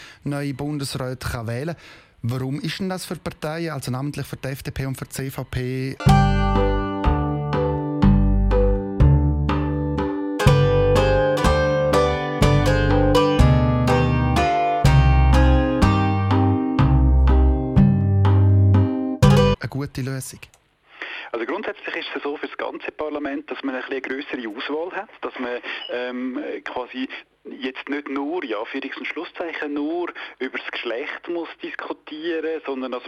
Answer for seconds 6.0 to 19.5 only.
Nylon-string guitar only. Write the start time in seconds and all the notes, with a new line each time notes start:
6.07 G3
6.55 D4 G4 B4
7.05 D3
7.53 D4 G4 B4
8.02 G3
8.50 D4 G4 B4
9.00 D3
9.48 D4 G4 B4
9.97 D4 G4 B4
10.46 D3
10.95 D4 G4 D5
11.44 D3
11.92 D4 G4 B4
12.41 D3
12.89 D4 B4 G5
13.39 B2
13.87 D4 G4 B4
14.36 D4 G4 B4
14.85 C3
15.33 C4 D#4 G5
15.82 G3
16.31 C4 D#4 G4
16.80 C3
17.29 C4 D#4 G4
17.78 G3
18.25 C4 D#4 G4
18.74 C4 D#4 G4
19.23 G3